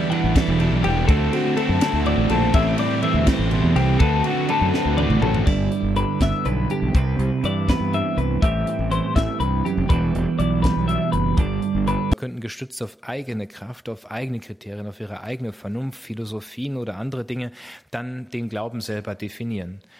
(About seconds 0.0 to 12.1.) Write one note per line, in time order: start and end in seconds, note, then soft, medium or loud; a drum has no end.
0.00 1.08 E2 medium
0.00 0.11 D3 medium
0.00 0.11 E3 loud
0.00 0.11 G3 medium
0.00 0.84 G3 medium
0.00 0.12 B3 medium
0.00 0.13 E4 medium
0.00 0.36 F#4 medium
0.10 1.08 E3 medium
0.10 0.58 E3 medium
0.10 0.37 G3 medium
0.10 0.36 B3 medium
0.10 0.60 D4 medium
0.10 0.35 E4 medium
0.10 0.36 F#5 medium
0.10 ride medium
0.24 0.33 A1 medium
0.36 0.59 G3 medium
0.36 0.59 B3 medium
0.36 0.61 E4 medium
0.36 1.06 A4 medium
0.36 0.84 D5 medium
0.36 kick medium
0.36 snare loud
0.36 ride medium
0.48 0.68 E1 medium
0.59 1.05 B2 medium
0.59 1.08 E3 medium
0.59 0.84 G3 medium
0.59 0.84 B3 medium
0.59 1.06 D4 medium
0.59 0.83 E4 medium
0.59 ride medium
0.72 0.82 B1 loud
0.83 1.04 E1 medium
0.83 1.09 G3 medium
0.83 1.07 G3 medium
0.83 1.07 B3 medium
0.83 1.09 E4 medium
0.83 1.07 G4 medium
0.83 ride medium
1.08 1.28 D2 loud
1.08 1.55 D3 medium
1.08 2.54 D3 medium
1.08 1.34 A3 medium
1.08 1.56 A3 medium
1.08 1.33 C4 medium
1.08 1.33 C4 loud
1.08 1.57 E4 medium
1.08 1.31 F#4 loud
1.08 1.33 A4 medium
1.08 kick loud
1.08 ride medium
1.32 1.57 A3 soft
1.32 1.57 C4 medium
1.32 2.31 C4 medium
1.32 1.57 F#4 medium
1.32 1.56 F#4 medium
1.32 ride medium
1.56 2.03 D3 medium
1.56 2.70 A3 medium
1.56 1.83 A3 medium
1.56 1.82 C4 medium
1.56 1.81 E4 medium
1.56 1.80 F#4 medium
1.56 2.05 A4 medium
1.56 ride medium
1.69 1.79 F#2 medium
1.81 2.05 A3 medium
1.81 2.05 C4 medium
1.81 2.06 E4 medium
1.81 2.05 F#4 medium
1.81 snare loud
1.81 ride loud
1.93 2.13 D2 medium
2.04 2.54 A2 medium
2.04 2.52 D3 medium
2.04 2.31 A3 medium
2.04 2.30 C4 medium
2.04 2.55 E4 medium
2.04 2.29 F#4 medium
2.04 2.30 D5 medium
2.04 ride medium
2.18 2.28 A1 medium
2.30 2.50 A#1 medium
2.30 2.54 A3 medium
2.30 2.54 C4 medium
2.30 3.54 C4 medium
2.30 2.53 F#4 medium
2.30 2.54 A4 medium
2.30 ride medium
2.53 2.74 A1 loud
2.53 3.02 A2 loud
2.53 3.25 A2 medium
2.53 3.02 E3 medium
2.53 2.79 A3 loud
2.53 2.78 C4 loud
2.53 2.77 E4 loud
2.53 2.67 E4 medium
2.53 2.78 E5 medium
2.53 kick loud
2.53 ride loud
2.67 4.00 G4 medium
2.77 4.01 G3 medium
2.77 3.03 A3 medium
2.77 3.04 C4 medium
2.77 3.04 E4 medium
2.77 3.02 D5 medium
2.77 ride medium
3.02 3.51 E3 medium
3.02 3.99 E3 medium
3.02 3.27 A3 medium
3.02 3.26 C4 medium
3.02 3.26 E4 medium
3.02 3.27 E5 medium
3.02 ride medium
3.14 3.24 D2 medium
3.26 3.51 A2 medium
3.26 3.51 A3 medium
3.26 3.52 C4 medium
3.26 3.54 E4 medium
3.26 3.76 C5 medium
3.26 kick medium
3.26 snare medium
3.26 ride loud
3.39 3.59 A1 medium
3.51 3.75 B2 medium
3.51 3.99 E3 medium
3.51 3.77 A3 medium
3.51 3.76 C4 medium
3.51 3.75 E4 medium
3.51 ride medium
3.64 3.74 E2 loud
3.75 3.96 C2 loud
3.75 4.00 C3 medium
3.75 3.99 A3 medium
3.75 3.99 C4 medium
3.75 4.01 E4 medium
3.75 3.99 G4 medium
3.75 ride medium
3.99 4.20 D2 loud
3.99 4.49 D3 loud
3.99 5.95 D3 medium
3.99 4.26 A3 medium
3.99 4.25 C4 loud
3.99 4.23 F#4 loud
3.99 4.24 A4 medium
3.99 4.48 B4 medium
3.99 kick loud
3.99 ride medium
4.24 4.50 A3 medium
4.24 4.50 C4 medium
4.24 4.49 F#4 medium
4.24 4.51 F#4 medium
4.24 5.22 F#4 medium
4.24 ride medium
4.48 4.97 D3 medium
4.48 4.75 A3 medium
4.48 4.74 C4 medium
4.48 5.44 D4 medium
4.48 4.73 F#4 medium
4.48 4.99 A4 medium
4.48 4.74 B4 medium
4.48 ride medium
4.61 4.71 F#2 medium
4.74 4.98 A3 medium
4.74 4.98 C4 medium
4.74 4.99 F#4 medium
4.74 4.97 B4 medium
4.74 snare medium
4.85 5.06 D2 medium
4.97 5.44 A2 medium
4.97 5.45 D3 medium
4.97 5.24 A3 medium
4.97 5.24 C4 medium
4.97 5.23 F#4 medium
4.97 5.44 B4 medium
4.97 5.22 D5 medium
4.97 high tom medium
5.10 5.20 A1 medium
5.10 mid tom medium
5.21 5.42 A1 medium
5.21 5.47 C4 medium
5.21 5.44 F#4 medium
5.21 5.46 F#4 medium
5.21 5.47 A4 medium
5.21 mid tom medium
5.26 5.47 A3 medium
5.34 floor tom loud
5.46 5.67 G1 medium
5.46 6.91 G2 medium
5.46 6.46 E4 medium
5.46 5.95 D5 medium
5.46 kick loud
5.46 crash medium
5.72 closed hi-hat medium
5.83 6.03 G1 medium
5.96 6.44 D3 medium
5.96 6.21 B4 medium
5.96 closed hi-hat medium
6.21 6.31 G1 medium
6.21 6.92 B3 medium
6.21 6.46 E5 medium
6.21 kick medium
6.21 snare medium
6.21 closed hi-hat medium
6.45 6.65 B1 medium
6.45 6.91 D3 medium
6.45 6.95 E4 soft
6.45 6.70 B4 medium
6.45 closed hi-hat medium
6.70 6.96 G4 medium
6.70 closed hi-hat medium
6.82 6.92 B1 medium
6.94 7.15 C2 medium
6.94 7.44 C3 medium
6.94 7.93 C4 soft
6.94 7.44 B4 medium
6.94 kick loud
6.94 closed hi-hat medium
7.19 7.29 C2 medium
7.19 closed hi-hat medium
7.44 7.74 G2 medium
7.44 8.43 E3 medium
7.44 7.69 D5 medium
7.44 closed hi-hat medium
7.68 8.39 B3 medium
7.68 7.93 B4 medium
7.68 kick medium
7.68 snare medium
7.68 closed hi-hat medium
7.80 8.00 G2 medium
7.93 8.39 G2 soft
7.93 8.40 C4 soft
7.93 8.18 E5 medium
7.93 closed hi-hat medium
8.17 8.38 C2 medium
8.17 8.42 B4 medium
8.17 closed hi-hat soft
8.42 8.63 A1 medium
8.42 9.15 A2 medium
8.42 8.90 E3 soft
8.42 9.91 G3 soft
8.42 9.88 C4 medium
8.42 9.92 G4 medium
8.42 8.91 E5 medium
8.42 kick loud
8.42 closed hi-hat medium
8.67 closed hi-hat medium
8.79 8.99 A1 medium
8.91 9.90 E3 medium
8.91 9.15 C5 medium
8.91 closed hi-hat medium
9.16 9.26 A1 medium
9.16 9.41 A2 medium
9.16 9.40 E5 medium
9.16 kick medium
9.16 snare medium
9.16 closed hi-hat medium
9.40 9.60 C2 medium
9.40 9.65 G2 soft
9.40 9.65 B4 medium
9.40 closed hi-hat medium
9.65 9.89 F#2 medium
9.65 9.90 G4 medium
9.65 closed hi-hat soft
9.77 9.87 F1 loud
9.89 10.10 E1 loud
9.89 11.37 E2 medium
9.89 10.39 E3 medium
9.89 10.64 G3 soft
9.89 10.89 D4 medium
9.89 11.36 F#4 medium
9.89 10.38 B4 medium
9.89 kick loud
9.89 closed hi-hat medium
10.15 10.25 E1 medium
10.15 closed hi-hat medium
10.39 10.70 B1 medium
10.39 11.42 E3 medium
10.39 10.62 D5 medium
10.39 closed hi-hat medium
10.62 12.13 G3 medium
10.62 10.87 B4 medium
10.62 kick medium
10.62 snare medium
10.62 closed hi-hat medium
10.76 10.96 B1 medium
10.88 11.35 B2 medium
10.88 11.36 D4 soft
10.88 11.12 E5 medium
10.88 closed hi-hat medium
11.12 11.33 F#1 medium
11.12 11.37 B4 medium
11.12 closed hi-hat medium
11.37 11.58 G1 medium
11.37 12.13 G2 medium
11.37 12.13 D4 soft
11.37 11.87 D5 medium
11.37 kick loud
11.37 closed hi-hat medium
11.62 closed hi-hat soft
11.75 11.95 G1 medium
11.87 12.13 D3 medium
11.87 12.12 B4 medium
11.87 closed hi-hat medium